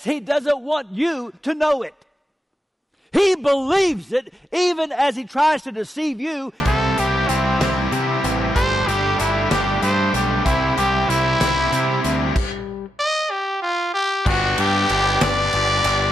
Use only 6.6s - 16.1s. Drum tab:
CC |------|------|------|x-----|
RD |------|------|------|------|
HH |xxxxxx|xxxxxx|xxxxxx|------|
SD |---o--|---o--|---o--|------|
BD |o-----|o-----|o-----|o-----|

CC |x-----|
RD |-xxxxx|
HH |------|
SD |---o--|
BD |o-----|